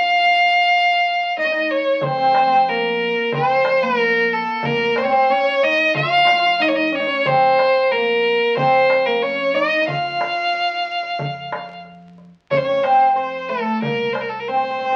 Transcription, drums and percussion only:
2.01 darbuka dum medium
2.35 darbuka tek medium
2.51 darbuka ka soft
2.67 darbuka ka soft
3.16 darbuka ka soft
3.32 darbuka dum medium
3.65 darbuka tek medium
3.82 darbuka ka soft
3.98 darbuka ka soft
4.31 darbuka ka soft
4.63 darbuka dum medium
4.96 darbuka tek medium
5.13 darbuka ka soft
5.29 darbuka ka soft
5.78 darbuka ka soft
5.95 darbuka dum medium
6.27 darbuka tek medium
6.44 darbuka ka soft
6.60 darbuka ka soft
6.93 darbuka ka soft
7.26 darbuka dum medium
7.42 darbuka ka soft
7.59 darbuka tek medium
7.75 darbuka ka soft
7.91 darbuka ka soft
8.41 darbuka ka soft
8.57 darbuka dum medium
8.90 darbuka tek medium
9.06 darbuka ka soft
9.23 darbuka ka soft
9.55 darbuka ka soft
9.88 darbuka dum medium
10.05 darbuka ka soft
10.21 darbuka tek medium
10.37 darbuka ka soft
10.54 darbuka ka soft
11.03 darbuka ka soft
11.19 darbuka dum medium
11.52 darbuka tek medium
11.69 darbuka ka soft
11.85 darbuka ka soft
12.18 darbuka ka soft
12.51 darbuka dum medium
12.84 darbuka tek medium
13.66 darbuka ka soft
13.82 darbuka dum medium
14.15 darbuka tek medium
14.31 darbuka ka soft
14.48 darbuka ka soft
14.81 darbuka ka soft

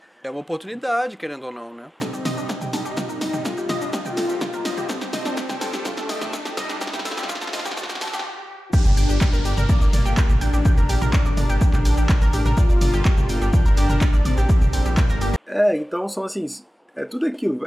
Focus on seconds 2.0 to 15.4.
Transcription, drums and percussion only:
2.01 kick loud
2.01 snare medium
2.01 shaker medium
2.14 shaker soft
2.25 snare medium
2.25 mid tom medium
2.25 open hi-hat loud
2.25 shaker medium
2.38 shaker soft
2.49 kick loud
2.49 snare medium
2.49 shaker medium
2.61 mid tom loud
2.61 shaker soft
2.73 snare medium
2.73 open hi-hat loud
2.73 shaker medium
2.85 shaker soft
2.97 kick loud
2.97 snare medium
2.97 mid tom loud
2.97 shaker medium
3.09 shaker soft
3.21 snare medium
3.21 open hi-hat loud
3.21 shaker medium
3.33 mid tom loud
3.33 shaker soft
3.45 kick loud
3.45 snare medium
3.45 shaker medium
3.57 shaker soft
3.69 snare medium
3.69 mid tom loud
3.69 open hi-hat medium
3.69 shaker medium
3.81 shaker soft
3.93 kick loud
3.93 snare medium
3.93 shaker medium
4.05 mid tom loud
4.05 shaker soft
4.17 snare medium
4.17 open hi-hat loud
4.17 shaker medium
4.29 shaker soft
4.41 kick loud
4.41 snare medium
4.41 mid tom loud
4.41 shaker medium
4.53 shaker soft
4.65 snare medium
4.65 open hi-hat medium
4.65 shaker medium
4.77 mid tom medium
4.77 shaker soft
4.89 kick loud
4.89 snare medium
4.89 shaker medium
5.01 snare medium
5.01 shaker soft
5.13 snare medium
5.13 mid tom loud
5.13 open hi-hat loud
5.13 shaker medium
5.25 snare medium
5.25 shaker soft
5.37 kick loud
5.37 snare medium
5.37 shaker medium
5.49 snare medium
5.49 mid tom medium
5.49 shaker soft
5.61 snare loud
5.61 open hi-hat medium
5.61 shaker medium
5.73 snare medium
5.73 shaker soft
5.85 kick loud
5.85 snare loud
5.85 mid tom loud
5.85 shaker medium
5.97 snare medium
5.97 shaker soft
6.09 snare loud
6.09 open hi-hat loud
6.09 shaker medium
6.21 snare medium
6.21 mid tom loud
6.21 shaker soft
6.33 kick loud
6.33 snare loud
6.33 shaker medium
6.45 snare medium
6.45 shaker soft
6.57 snare loud
6.57 mid tom loud
6.57 open hi-hat medium
6.57 shaker medium
6.69 snare medium
6.69 shaker soft
6.81 kick loud
6.81 snare loud
6.81 shaker medium
6.87 snare medium
6.93 snare medium
6.93 mid tom loud
6.93 shaker soft
6.99 snare medium
7.05 snare loud
7.05 open hi-hat loud
7.05 shaker medium
7.11 snare medium
7.17 snare medium
7.17 shaker soft
7.23 snare medium
7.29 kick loud
7.29 snare loud
7.29 mid tom loud
7.29 shaker medium
7.35 snare medium
7.41 snare medium
7.41 shaker soft
7.47 snare medium
7.53 snare loud
7.53 open hi-hat medium
7.53 shaker medium
7.59 snare medium
7.65 snare loud
7.65 mid tom loud
7.65 shaker medium
7.71 snare loud
7.77 kick loud
7.77 snare loud
7.77 shaker medium
7.83 snare medium
7.89 snare loud
7.89 shaker medium
7.95 snare loud
8.01 snare loud
8.01 mid tom loud
8.01 open hi-hat loud
8.01 shaker medium
8.07 snare loud
8.13 snare loud
8.13 shaker soft
8.19 snare loud
8.73 kick loud
8.73 crash loud
8.73 shaker medium
8.85 mid tom medium
8.85 shaker soft
8.97 open hi-hat loud
8.97 shaker medium
9.09 shaker medium
9.21 kick loud
9.21 clap loud
9.21 mid tom medium
9.21 shaker medium
9.33 shaker soft
9.45 open hi-hat loud
9.45 shaker medium
9.57 mid tom medium
9.57 shaker soft
9.69 kick loud
9.69 shaker medium
9.81 shaker soft
9.93 mid tom loud
9.93 open hi-hat loud
9.93 shaker medium
10.06 shaker soft
10.17 kick loud
10.17 clap loud
10.17 shaker medium
10.29 mid tom loud
10.29 shaker soft
10.41 open hi-hat medium
10.41 shaker medium
10.54 shaker soft
10.65 kick loud
10.65 mid tom medium
10.65 shaker medium
10.78 shaker soft
10.89 open hi-hat loud
10.89 shaker medium
11.02 mid tom medium
11.02 shaker soft
11.13 kick loud
11.13 clap loud
11.13 shaker medium
11.26 shaker soft
11.37 mid tom medium
11.37 open hi-hat loud
11.37 shaker medium
11.49 shaker soft
11.61 kick loud
11.61 shaker medium
11.73 clap soft
11.73 mid tom medium
11.73 shaker soft
11.85 open hi-hat loud
11.85 shaker medium
11.97 shaker soft
12.09 kick loud
12.09 clap loud
12.09 mid tom medium
12.09 shaker medium
12.21 shaker soft
12.33 open hi-hat loud
12.33 shaker medium
12.46 mid tom medium
12.46 shaker soft
12.57 kick loud
12.57 shaker medium
12.70 shaker soft
12.81 mid tom medium
12.81 open hi-hat loud
12.81 shaker medium
12.93 shaker soft
13.05 kick loud
13.05 clap loud
13.05 shaker medium
13.18 mid tom medium
13.18 shaker soft
13.29 open hi-hat loud
13.29 shaker medium
13.42 shaker soft
13.53 kick loud
13.53 mid tom medium
13.53 shaker medium
13.66 shaker soft
13.77 open hi-hat loud
13.77 shaker medium
13.89 mid tom medium
13.89 shaker soft
14.01 kick loud
14.01 clap loud
14.01 shaker medium
14.13 shaker soft
14.25 mid tom medium
14.25 open hi-hat loud
14.25 shaker medium
14.38 shaker soft
14.49 kick loud
14.49 shaker medium
14.61 mid tom medium
14.61 shaker soft
14.73 open hi-hat loud
14.73 shaker medium
14.85 shaker soft
14.97 kick loud
14.97 clap loud
14.97 mid tom medium
14.97 shaker medium
15.09 shaker soft
15.21 open hi-hat medium
15.21 shaker medium

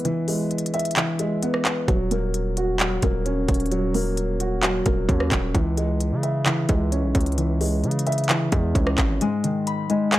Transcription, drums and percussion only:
0.05 closed hi-hat medium
0.28 open hi-hat medium
0.51 closed hi-hat soft
0.58 closed hi-hat medium
0.66 closed hi-hat medium
0.74 closed hi-hat medium
0.79 closed hi-hat medium
0.85 closed hi-hat medium
0.91 closed hi-hat medium
0.96 clap loud
0.96 closed hi-hat medium
1.19 closed hi-hat medium
1.43 closed hi-hat medium
1.54 cross-stick medium
1.65 clap loud
1.65 closed hi-hat medium
1.88 kick loud
1.88 closed hi-hat medium
2.11 closed hi-hat medium
2.34 closed hi-hat medium
2.57 closed hi-hat medium
2.80 clap loud
2.80 closed hi-hat medium
3.02 kick medium
3.02 closed hi-hat medium
3.26 closed hi-hat medium
3.48 kick medium
3.48 closed hi-hat medium
3.54 closed hi-hat medium
3.60 closed hi-hat medium
3.66 closed hi-hat soft
3.72 closed hi-hat medium
3.94 open hi-hat medium
4.17 closed hi-hat medium
4.40 closed hi-hat medium
4.63 clap loud
4.63 closed hi-hat medium
4.86 kick medium
4.86 closed hi-hat medium
5.09 kick medium
5.09 closed hi-hat medium
5.20 cross-stick medium
5.31 kick medium
5.31 clap loud
5.31 closed hi-hat medium
5.55 kick loud
5.55 closed hi-hat medium
5.77 closed hi-hat medium
6.00 closed hi-hat medium
6.23 closed hi-hat medium
6.46 clap loud
6.46 closed hi-hat medium
6.69 kick medium
6.69 closed hi-hat medium
6.92 closed hi-hat medium
7.15 kick medium
7.15 closed hi-hat medium
7.21 closed hi-hat medium
7.26 closed hi-hat medium
7.32 closed hi-hat soft
7.38 closed hi-hat medium
7.61 open hi-hat medium
7.84 closed hi-hat soft
7.91 closed hi-hat medium
7.99 closed hi-hat medium
8.07 closed hi-hat medium
8.12 closed hi-hat medium
8.18 closed hi-hat medium
8.24 closed hi-hat medium
8.29 clap loud
8.29 closed hi-hat medium
8.52 kick medium
8.52 closed hi-hat medium
8.75 kick medium
8.75 closed hi-hat medium
8.87 cross-stick loud
8.98 kick medium
8.98 clap loud
8.98 closed hi-hat medium
9.21 closed hi-hat medium
9.44 closed hi-hat medium
9.67 closed hi-hat medium
9.90 closed hi-hat medium
10.12 clap loud
10.12 closed hi-hat medium

